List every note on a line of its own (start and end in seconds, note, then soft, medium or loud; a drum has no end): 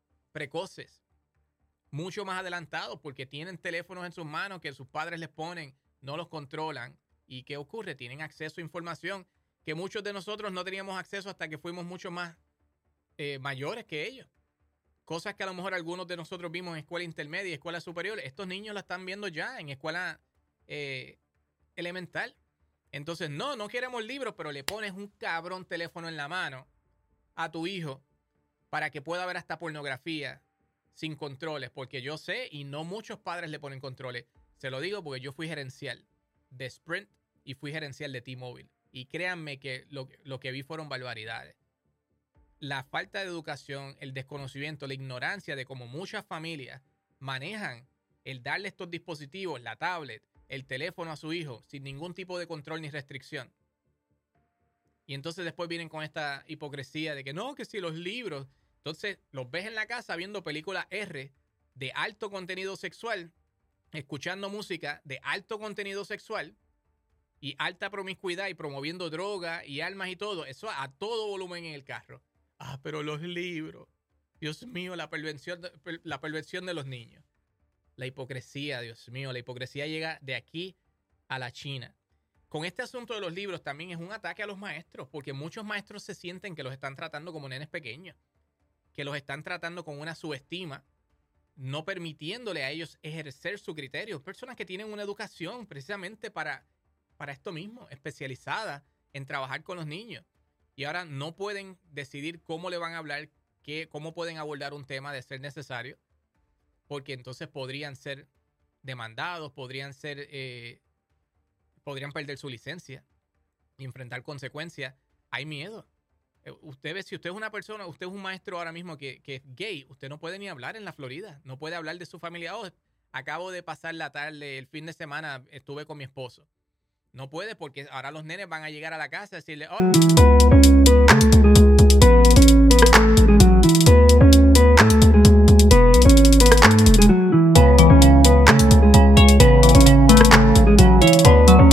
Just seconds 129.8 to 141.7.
129.80 129.93 F#3 medium
129.80 129.92 F#4 medium
129.94 130.16 E3 medium
129.94 130.15 E4 medium
129.94 closed hi-hat medium
130.02 closed hi-hat medium
130.09 closed hi-hat soft
130.17 130.50 C#2 loud
130.17 130.50 B3 medium
130.17 130.50 B4 medium
130.17 closed hi-hat medium
130.40 closed hi-hat medium
130.51 131.11 C#2 loud
130.51 130.84 C#4 medium
130.51 130.84 C#5 medium
130.63 closed hi-hat medium
130.86 131.08 B3 medium
130.86 131.08 B4 medium
130.86 closed hi-hat medium
131.09 131.22 C#3 loud
131.09 131.42 A3 medium
131.09 131.42 A4 medium
131.09 clap loud
131.09 closed hi-hat soft
131.21 131.32 C#2 loud
131.21 closed hi-hat medium
131.32 131.55 C#2 loud
131.32 closed hi-hat medium
131.44 131.99 G#3 medium
131.44 131.98 G#4 medium
131.55 131.78 C#2 loud
131.55 closed hi-hat medium
131.79 132.01 C#2 loud
131.79 closed hi-hat soft
131.90 closed hi-hat medium
132.01 132.35 A1 loud
132.01 132.35 B3 medium
132.01 132.34 B4 loud
132.01 closed hi-hat medium
132.25 closed hi-hat medium
132.31 closed hi-hat medium
132.36 133.14 A1 loud
132.36 132.69 C#4 medium
132.36 132.69 C#5 medium
132.36 closed hi-hat medium
132.42 closed hi-hat medium
132.48 closed hi-hat medium
132.70 132.93 B3 medium
132.70 132.92 B4 medium
132.70 closed hi-hat medium
132.79 cross-stick medium
132.79 closed hi-hat medium
132.86 closed hi-hat medium
132.94 133.27 A3 medium
132.94 133.26 A4 loud
132.94 clap loud
132.94 closed hi-hat medium
133.17 133.39 A1 loud
133.17 closed hi-hat medium
133.28 133.40 G#3 medium
133.28 133.39 G#4 medium
133.40 133.62 A1 loud
133.40 133.62 F#3 medium
133.40 133.62 F#4 medium
133.40 closed hi-hat medium
133.63 133.85 E3 medium
133.63 133.85 E4 medium
133.63 closed hi-hat soft
133.69 closed hi-hat medium
133.75 closed hi-hat medium
133.81 closed hi-hat medium
133.86 134.20 D2 loud
133.86 134.19 B3 medium
133.86 134.19 B4 medium
133.86 closed hi-hat medium
134.09 closed hi-hat medium
134.21 134.80 D2 loud
134.21 134.54 C#4 medium
134.21 134.53 C#5 medium
134.33 closed hi-hat medium
134.55 134.77 B3 medium
134.55 134.77 B4 medium
134.55 closed hi-hat medium
134.79 134.92 A2 loud
134.79 135.12 A3 medium
134.79 135.11 A4 medium
134.79 clap loud
134.79 closed hi-hat soft
134.90 135.01 D2 loud
134.90 closed hi-hat medium
135.02 135.24 D2 loud
135.02 closed hi-hat medium
135.14 135.68 G#3 medium
135.14 135.68 G#4 medium
135.25 135.47 D2 loud
135.25 closed hi-hat medium
135.48 135.70 D2 loud
135.48 closed hi-hat soft
135.59 closed hi-hat medium
135.71 135.95 E1 loud
135.71 136.04 B3 medium
135.71 136.03 B4 loud
135.71 closed hi-hat medium
135.94 136.05 B1 loud
135.94 closed hi-hat medium
136.02 136.65 G#1 loud
136.02 136.38 C#5 medium
136.02 closed hi-hat medium
136.06 136.38 C#4 medium
136.06 closed hi-hat medium
136.17 closed hi-hat medium
136.25 closed hi-hat medium
136.33 closed hi-hat medium
136.40 136.62 B3 medium
136.40 136.62 B4 medium
136.40 closed hi-hat medium
136.46 closed hi-hat medium
136.52 cross-stick medium
136.52 closed hi-hat medium
136.57 closed hi-hat soft
136.63 136.85 G#2 loud
136.63 136.96 A3 medium
136.63 136.96 A4 medium
136.63 clap loud
136.63 closed hi-hat soft
136.71 closed hi-hat medium
136.79 closed hi-hat medium
136.86 137.08 E1 loud
136.86 closed hi-hat medium
136.94 closed hi-hat medium
136.98 137.09 G#3 medium
136.98 137.09 G#4 medium
136.98 closed hi-hat medium
137.09 137.31 F#3 medium
137.09 137.31 F#4 loud
137.32 137.54 E3 medium
137.32 137.54 E4 medium
137.55 137.89 C#2 loud
137.55 138.00 C#3 medium
137.55 137.89 B3 medium
137.55 137.88 B4 medium
137.55 closed hi-hat medium
137.78 138.94 E3 medium
137.78 closed hi-hat medium
137.90 138.49 C#2 loud
137.90 138.23 C#4 medium
137.90 138.22 C#5 medium
138.02 138.47 C#3 medium
138.02 closed hi-hat medium
138.24 138.47 B3 medium
138.24 138.46 B4 medium
138.24 closed hi-hat loud
138.48 138.93 C#3 medium
138.48 138.61 C#3 loud
138.48 138.81 A3 medium
138.48 138.80 A4 medium
138.48 clap loud
138.48 closed hi-hat soft
138.59 138.70 C#2 loud
138.59 closed hi-hat medium
138.71 138.93 C#2 loud
138.71 closed hi-hat medium
138.82 139.37 G#3 medium
138.82 139.37 G#4 medium
138.94 139.16 C#2 loud
138.94 139.39 C#3 medium
138.94 closed hi-hat medium
139.17 139.39 C#2 loud
139.17 139.40 C#5 medium
139.17 closed hi-hat soft
139.28 closed hi-hat medium
139.40 139.73 A1 loud
139.40 139.85 C#3 medium
139.40 139.73 B3 medium
139.40 139.73 B4 loud
139.40 closed hi-hat medium
139.63 140.78 E3 medium
139.63 closed hi-hat medium
139.69 closed hi-hat medium
139.75 140.52 A1 loud
139.75 140.08 C#4 medium
139.75 140.07 C#5 medium
139.75 closed hi-hat medium
139.80 closed hi-hat medium
139.86 140.31 C#3 medium
139.86 closed hi-hat medium
140.09 141.25 A3 medium
140.09 140.31 B3 medium
140.09 140.31 B4 medium
140.09 closed hi-hat medium
140.17 cross-stick medium
140.17 closed hi-hat medium
140.25 closed hi-hat medium
140.32 140.77 C#3 medium
140.32 140.65 A3 medium
140.32 140.65 A4 medium
140.32 clap loud
140.32 closed hi-hat medium
140.55 140.78 A1 loud
140.55 closed hi-hat medium
140.67 140.78 G#3 medium
140.67 140.78 G#4 medium
140.78 141.01 A1 loud
140.78 141.25 C#3 medium
140.78 141.00 F#3 medium
140.78 141.00 F#4 medium
140.78 closed hi-hat medium
141.01 141.24 E3 medium
141.01 141.23 E4 medium
141.01 141.25 C#5 medium
141.01 closed hi-hat soft
141.07 closed hi-hat soft
141.13 closed hi-hat medium
141.19 closed hi-hat medium
141.25 141.58 D2 loud
141.25 141.70 D3 loud
141.25 141.58 B3 medium
141.25 141.57 B4 medium
141.25 closed hi-hat medium
141.48 141.72 F#3 medium
141.48 closed hi-hat medium
141.59 141.72 D2 loud
141.59 141.72 C#4 medium
141.59 141.72 C#5 medium